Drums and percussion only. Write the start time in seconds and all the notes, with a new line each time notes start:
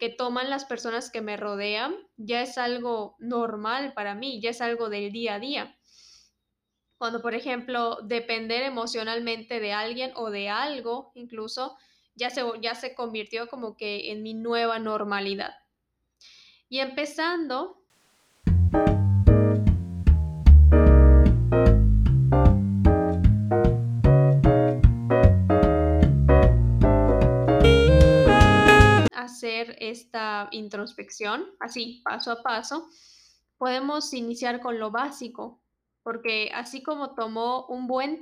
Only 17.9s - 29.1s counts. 28.01 ride
28.41 hi-hat pedal, ride
28.66 snare
28.81 hi-hat pedal, ride